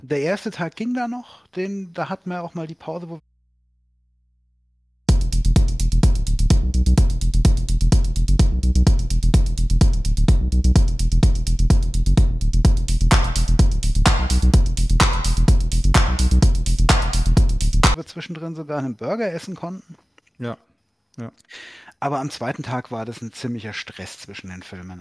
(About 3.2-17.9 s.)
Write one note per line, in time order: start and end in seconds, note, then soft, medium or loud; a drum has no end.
5.09 kick loud
5.09 closed hi-hat medium
5.21 5.28 E1 medium
5.21 closed hi-hat soft
5.32 5.40 E1 medium
5.32 closed hi-hat medium
5.45 5.52 E1 medium
5.45 closed hi-hat soft
5.56 kick loud
5.56 closed hi-hat medium
5.68 5.76 E1 medium
5.68 closed hi-hat soft
5.80 5.87 E1 loud
5.80 closed hi-hat medium
5.92 5.99 E1 medium
5.92 closed hi-hat soft
6.03 kick loud
6.03 closed hi-hat medium
6.15 6.23 D1 medium
6.15 closed hi-hat soft
6.27 6.35 D1 loud
6.27 closed hi-hat medium
6.39 6.46 D1 medium
6.39 closed hi-hat soft
6.50 kick loud
6.50 closed hi-hat medium
6.63 6.70 B1 medium
6.74 6.82 B1 medium
6.74 closed hi-hat soft
6.86 6.94 B1 medium
6.86 closed hi-hat soft
6.98 kick loud
6.98 closed hi-hat medium
7.10 7.17 E1 medium
7.10 closed hi-hat soft
7.21 7.29 E1 medium
7.21 closed hi-hat medium
7.34 7.41 E1 medium
7.34 closed hi-hat soft
7.45 kick loud
7.45 closed hi-hat medium
7.57 7.64 E1 medium
7.57 closed hi-hat soft
7.68 7.76 E1 loud
7.68 closed hi-hat medium
7.81 7.88 E1 medium
7.81 closed hi-hat soft
7.92 kick loud
7.92 closed hi-hat medium
8.05 8.12 E1 medium
8.05 closed hi-hat soft
8.16 8.24 E1 loud
8.16 closed hi-hat medium
8.28 8.35 F#1 medium
8.28 closed hi-hat soft
8.39 kick loud
8.39 closed hi-hat medium
8.52 8.59 B1 medium
8.63 8.71 B1 loud
8.63 closed hi-hat soft
8.75 8.83 B1 medium
8.75 closed hi-hat soft
8.87 kick loud
8.87 closed hi-hat medium
8.99 9.06 E1 medium
8.99 closed hi-hat soft
9.10 9.18 E1 medium
9.10 closed hi-hat medium
9.23 9.30 E1 medium
9.23 closed hi-hat soft
9.34 kick loud
9.34 closed hi-hat medium
9.46 9.54 E1 medium
9.46 closed hi-hat soft
9.58 9.66 E1 loud
9.58 closed hi-hat medium
9.70 9.77 E1 medium
9.70 closed hi-hat soft
9.81 kick loud
9.81 closed hi-hat medium
9.93 10.01 D1 medium
9.93 closed hi-hat soft
10.05 10.13 D1 loud
10.05 closed hi-hat medium
10.17 10.24 D1 medium
10.17 closed hi-hat soft
10.28 kick loud
10.28 closed hi-hat medium
10.41 10.48 B1 medium
10.52 10.60 B1 loud
10.52 closed hi-hat soft
10.64 10.72 B1 medium
10.64 closed hi-hat soft
10.76 kick loud
10.76 closed hi-hat medium
10.88 10.95 E1 medium
10.88 closed hi-hat soft
10.99 11.07 E1 medium
10.99 closed hi-hat medium
11.12 11.19 E1 medium
11.12 closed hi-hat soft
11.23 kick loud
11.23 closed hi-hat medium
11.35 11.43 E1 medium
11.35 closed hi-hat soft
11.47 11.55 E1 loud
11.47 closed hi-hat medium
11.59 11.66 E1 medium
11.59 closed hi-hat soft
11.70 kick loud
11.70 closed hi-hat medium
11.83 11.90 E1 medium
11.83 closed hi-hat soft
11.94 12.02 E1 loud
11.94 closed hi-hat medium
12.06 12.13 F#1 medium
12.06 closed hi-hat soft
12.17 kick loud
12.17 closed hi-hat medium
12.30 12.37 E1 medium
12.41 12.49 D1 loud
12.41 closed hi-hat soft
12.53 12.61 E1 medium
12.53 closed hi-hat soft
12.65 kick loud
12.65 closed hi-hat medium
12.77 12.84 E1 medium
12.77 closed hi-hat soft
12.88 12.96 E1 medium
12.88 open hi-hat medium
13.01 13.08 E1 medium
13.01 closed hi-hat soft
13.12 kick loud
13.12 clap loud
13.12 closed hi-hat medium
13.24 13.31 E1 medium
13.24 closed hi-hat soft
13.36 13.43 E1 loud
13.36 open hi-hat loud
13.48 13.55 E1 medium
13.48 closed hi-hat soft
13.59 kick loud
13.59 closed hi-hat medium
13.71 13.79 D1 medium
13.71 closed hi-hat soft
13.83 13.91 D1 loud
13.83 open hi-hat loud
13.95 14.02 D1 medium
13.95 closed hi-hat soft
14.06 kick loud
14.06 clap loud
14.06 closed hi-hat medium
14.19 14.26 B1 medium
14.30 14.38 B1 medium
14.30 open hi-hat loud
14.42 14.50 B1 medium
14.42 closed hi-hat soft
14.54 kick loud
14.54 closed hi-hat medium
14.66 14.73 E1 medium
14.66 closed hi-hat soft
14.77 14.85 E1 medium
14.77 open hi-hat medium
14.90 14.97 E1 medium
14.90 closed hi-hat soft
15.01 kick loud
15.01 clap loud
15.01 closed hi-hat medium
15.13 15.21 E1 medium
15.13 closed hi-hat soft
15.24 15.32 E1 loud
15.24 open hi-hat loud
15.37 15.44 E1 medium
15.37 closed hi-hat soft
15.48 kick loud
15.48 closed hi-hat medium
15.60 15.68 E1 medium
15.60 closed hi-hat soft
15.72 15.80 E1 loud
15.72 open hi-hat medium
15.84 15.91 F#1 medium
15.84 closed hi-hat soft
15.95 kick loud
15.95 clap loud
15.95 closed hi-hat medium
16.08 16.15 B1 medium
16.19 16.27 B1 medium
16.19 open hi-hat medium
16.31 16.39 B1 medium
16.31 closed hi-hat soft
16.42 kick loud
16.42 closed hi-hat medium
16.55 16.62 E1 medium
16.55 closed hi-hat soft
16.66 16.74 E1 medium
16.66 open hi-hat medium
16.79 16.86 E1 medium
16.79 closed hi-hat soft
16.90 kick loud
16.90 clap loud
16.90 closed hi-hat loud
17.02 17.09 E1 medium
17.02 closed hi-hat soft
17.13 17.21 E1 loud
17.13 open hi-hat loud
17.26 17.33 E1 medium
17.26 closed hi-hat soft
17.37 kick loud
17.37 closed hi-hat medium
17.49 17.57 D1 medium
17.49 closed hi-hat soft
17.61 17.69 D1 loud
17.61 open hi-hat medium
17.73 17.80 D1 medium
17.73 closed hi-hat soft
17.84 kick loud
17.84 clap loud
17.84 closed hi-hat medium